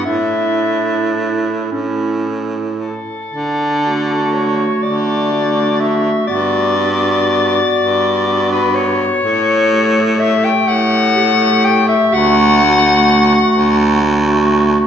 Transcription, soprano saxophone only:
\new Staff \with { instrumentName = "Soprano saxophone" } { \time 6/8 \key d \major \tempo 4. = 41 e''4. r4 a'8~ | a'4 cis''8 d''4 e''8 | d''2~ d''16 b'16 cis''8~ | cis''4 e''16 g''16 fis''4 g''16 e''16 |
fis''2~ fis''8 r8 | }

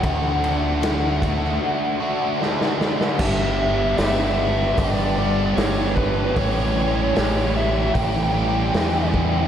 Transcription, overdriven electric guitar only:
\new Staff \with { instrumentName = "Overdriven electric guitar" } { \time 4/4 \key g \lydian \tempo 4 = 76 <d a d' fis'>4 <d a d' fis'>8 <a d' fis'>4 <a d' fis'>8 <d a d' fis'>4 | <g, d g b d' g'>4 <g b d' g'>4 <g, d g b d' g'>8 <g b d' g'>8 <g b d' g'>4 | <a, e g cis' g'>4 <e g cis' g'>4 <a, e g cis' g'>8 <g cis' g'>8 <e g cis' g'>4 | }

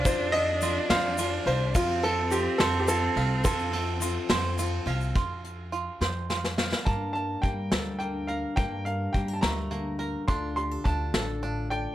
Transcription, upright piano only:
\new Staff \with { instrumentName = "Upright piano" } { \time 6/8 \key g \minor \tempo 4. = 70 c''8 ees''4 f''4 c''8 | f'8 a'8 g'8 a'16. g'32 a'4 | a'2 r4 | r2. |
a''8 a''8 g''4 g''8 f''8 | g''8 f''8 g''16. a''32 bes''4~ bes''32 r16. | c'''8 c'''8 a''4. g''8 | }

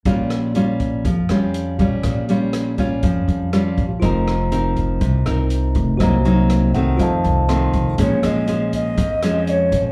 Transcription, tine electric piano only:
\new Staff \with { instrumentName = "Tine electric piano" } { \time 4/4 \key bes \dorian \tempo 4 = 121 << { r1 | r1 | r1 | r4. ges''8 f''8 a''8 c'''4 |
\key bes \minor r1 | } \\ { r1 | r1 | <f' c'' ees'' bes''>1 | <ges' c'' ees'' bes''>2 <f' c'' ees'' a''>2 |
r1 | } >> }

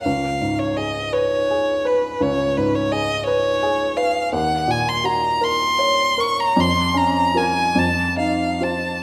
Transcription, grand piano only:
\new Staff \with { instrumentName = "Grand piano" } { \time 12/8 \key des \major \tempo 4. = 55 des,8 aes,8 aes'8 ces''8 aes'8 ces''8 des,8 aes,8 aes'8 ces''8 aes'8 ces''8 | ees,8 bes,8 ges'8 bes'8 des''8 bes'8 f,8 des'8 <f' bes'>8 f,8 ees'8 <f' c''>8 | }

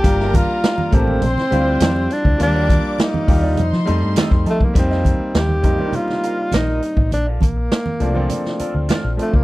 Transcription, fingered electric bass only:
\new Staff \with { instrumentName = "Fingered electric bass" } { \clef bass \time 4/4 \key f \mixolydian \tempo 4 = 102 g,,8. r8. a,,8 bes,,16 r16 d,8 f,8 r16 d,16 | ees,8. r8. ees,8 f,16 f16 f,16 g,16 r16 f,16 f8 | f,8. r16 ees,8 f,16 r4 r16 bes,,8 r16 a,,16 | bes,,8 bes,,8 r8 c,8 r8. d,16 r16 bes,,16 r16 des,16 | }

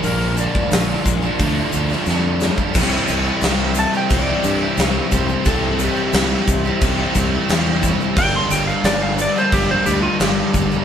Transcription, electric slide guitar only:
\new Staff \with { instrumentName = "Electric slide guitar" } { \time 4/4 \key c \mixolydian \tempo 4 = 89 bes'8 d''2. r8 | r4. a''16 g''16 d''4. c''8 | a'8 g'2. r8 | g''16 c'''16 g''16 f''16 d''16 f''16 d''16 c''16 g'16 c''16 g'16 f'16 g'4 | }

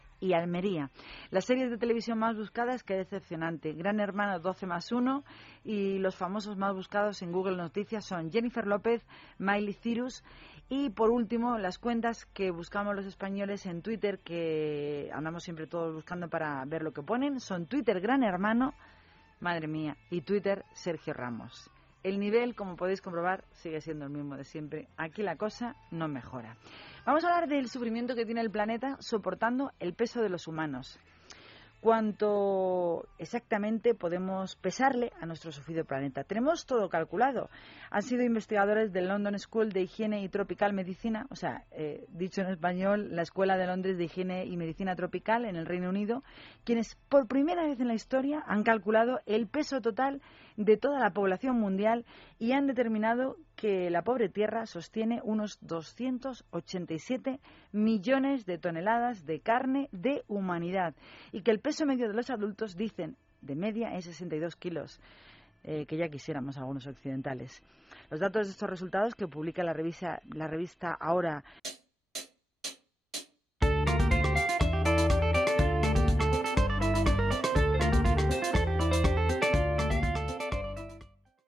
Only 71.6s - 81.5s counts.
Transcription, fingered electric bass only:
\new Staff \with { instrumentName = "Fingered electric bass" } { \clef bass \time 4/4 \key d \minor \tempo 4 = 122 r1 | d,2 e,2 | d,2 g,,2 | d,2 e,2 |
d,2 g,,2 | }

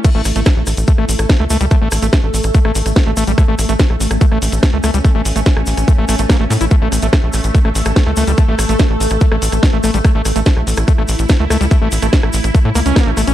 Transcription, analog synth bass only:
\new Staff \with { instrumentName = "Analog synth bass" } { \clef bass \time 4/4 \key a \major \tempo 4 = 144 r16 a,,16 a,,16 a,,16 r16 bes,,16 a,,16 a,,16 r16 a,,16 a,,16 a,,16 r16 cis,16 cis,16 cis,16 | r16 a,,16 a,,16 a,,16 r16 a,,16 a,,16 a,,16 r16 a,,16 a,,16 a,,16 r16 a,,16 a,,16 a,,16 | r16 a,,16 a,,16 a,,16 r16 bes,,16 a,,16 a,,16 r16 a,,16 a,,16 a,,16 r16 cis,16 cis,16 cis,16 | r16 a,,16 a,,16 a,,16 r16 a,,16 a,,16 a,,16 r16 a,,16 a,,16 a,,16 r16 a,,16 a,16 a,,16 |
r16 a,,16 a,,16 a,,16 r16 bes,,16 a,,16 a,,16 r16 a,,16 a,,16 a,,16 r16 cis,16 cis,16 cis,16 | r16 a,,16 a,,16 a,,16 r16 a,,16 a,,16 a,,16 r16 a,,16 a,,16 a,,16 r16 a,,16 a,,16 a,,16 | r16 a,,16 a,,16 a,,16 r16 bes,,16 a,,16 a,,16 r16 a,,16 a,,16 a,,16 r16 cis,16 cis,16 cis,16 | r16 a,,16 a,,16 a,,16 r16 a,,16 a,,16 a,,16 r16 a,16 cis,16 cis,16 r16 a,,16 a,,16 a,,16 | }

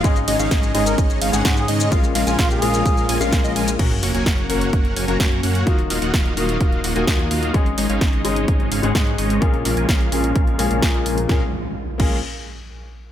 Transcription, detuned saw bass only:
\new Staff \with { instrumentName = "Detuned saw bass" } { \clef bass \time 4/4 \key bes \minor \tempo 4 = 128 aes,,8 aes,,16 aes,,16 aes,,8 aes,,8 aes,,8 aes,,16 aes,,16 aes,8 aes,8 | bes,,8 bes,,16 bes,,16 bes,,8 bes,,8 bes,,8 bes,,16 bes,,8 bes,,16 bes,,8 | ges,,8 ges,,16 ges,,16 ges,,8 ges,,8 ges,,8 ges,,16 ges,,16 ges,8 ges,8 | ees,,8 ees,,16 ees,,16 ees,,8 ees,,8 ees,,8 ees,,16 ees,,16 ees,8 ees,8 |
aes,,8 aes,,16 aes,,16 aes,,8 aes,,8 aes,,8 aes,,16 aes,,16 aes,8 aes,,8 | bes,,8 bes,,16 bes,,16 bes,,8 bes,,8 bes,,8 bes,,16 bes,,8 bes,,16 bes,,8 | bes,,16 r4 r16 bes,,8 r2 | }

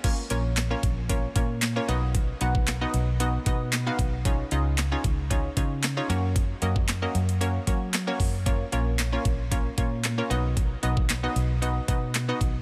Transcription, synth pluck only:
\new Staff \with { instrumentName = "Synth pluck" } { \time 4/4 \key bes \phrygian \tempo 4 = 114 <bes des' f' bes' des''>16 r16 <bes des' f' bes' des''>8 r16 <bes des' f' bes' des''>8 r16 <bes des' f' bes' des''>16 r16 <bes des' f' bes' des''>8 r16 <bes des' f' bes' des''>16 <b dis' fis' b' dis''>8~ | <b dis' fis' b' dis''>16 r16 <b dis' fis' b' fis''>8 r16 <b dis' fis' b' dis''>8 r16 <b dis' fis' b' dis''>16 r16 <b dis' fis' b' dis''>8 r16 <b dis' fis' b' f''>8 r16 | <des' ees' f' aes' des''>16 r16 <des' ees' f' aes' ees''>8 r16 <des' ees' f' aes' des''>8 r16 <des' ees' f' aes' des''>16 r16 <des' ees' f' aes' des''>8 r16 <des' ees' f' aes' des''>16 <bes des' ges' bes' des''>8~ | <bes des' ges' bes' des''>16 r16 <bes des' ges' bes' ees''>8 r16 <bes des' ges' bes' ees''>8 r16 <bes des' ges' bes' des''>16 r16 <bes des' ges' bes' des''>8 r16 <bes des' ges' bes' des''>8 r16 |
<bes des' f' bes' des''>16 r16 <bes des' f' bes' des''>8 r16 <bes des' f' bes' des''>8 r16 <bes des' f' bes' des''>16 r16 <bes des' f' bes' des''>8 r16 <bes des' f' bes' des''>16 <b dis' fis' b' dis''>8~ | <b dis' fis' b' dis''>16 r16 <b dis' fis' b' dis''>8 r16 <b dis' fis' b' dis''>8 r16 <b dis' fis' b' dis''>16 r16 <b dis' fis' b' dis''>8 r16 <b dis' fis' b' dis''>8 r16 | }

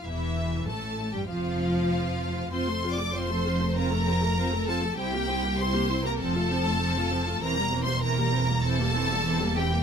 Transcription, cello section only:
\new Staff \with { instrumentName = "Cello section" } { \clef bass \time 4/4 \key f \major \tempo 4 = 98 e,4 a,8. g,16 f,2 | f,1 | c,2 f,2 | \key c \mixolydian e,1 | }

